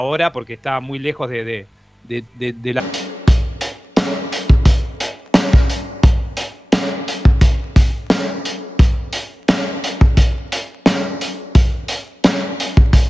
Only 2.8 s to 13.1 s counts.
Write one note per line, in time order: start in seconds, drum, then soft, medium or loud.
2.94 closed hi-hat medium
3.28 kick loud
3.28 closed hi-hat medium
3.61 closed hi-hat medium
3.96 snare loud
3.96 snare medium
3.96 closed hi-hat medium
4.32 closed hi-hat medium
4.49 kick medium
4.65 kick loud
4.65 closed hi-hat loud
5.00 closed hi-hat medium
5.34 snare loud
5.34 closed hi-hat medium
5.53 kick loud
5.53 snare soft
5.70 closed hi-hat medium
6.03 kick loud
6.03 closed hi-hat medium
6.37 closed hi-hat medium
6.72 snare loud
6.72 snare medium
6.72 closed hi-hat medium
7.08 closed hi-hat medium
7.25 kick loud
7.41 kick loud
7.41 closed hi-hat loud
7.76 kick medium
7.76 closed hi-hat medium
8.10 snare loud
8.10 snare medium
8.10 closed hi-hat medium
8.45 closed hi-hat medium
8.79 kick loud
8.79 closed hi-hat medium
9.13 closed hi-hat medium
9.48 snare loud
9.48 snare medium
9.48 closed hi-hat medium
9.84 closed hi-hat medium
10.01 kick loud
10.17 kick loud
10.17 closed hi-hat loud
10.52 closed hi-hat medium
10.86 snare loud
10.86 snare medium
10.86 closed hi-hat medium
11.21 closed hi-hat medium
11.55 kick loud
11.55 closed hi-hat medium
11.88 closed hi-hat medium
12.24 snare loud
12.24 snare medium
12.24 closed hi-hat medium
12.60 closed hi-hat medium
12.77 kick loud
12.93 kick loud
12.93 closed hi-hat loud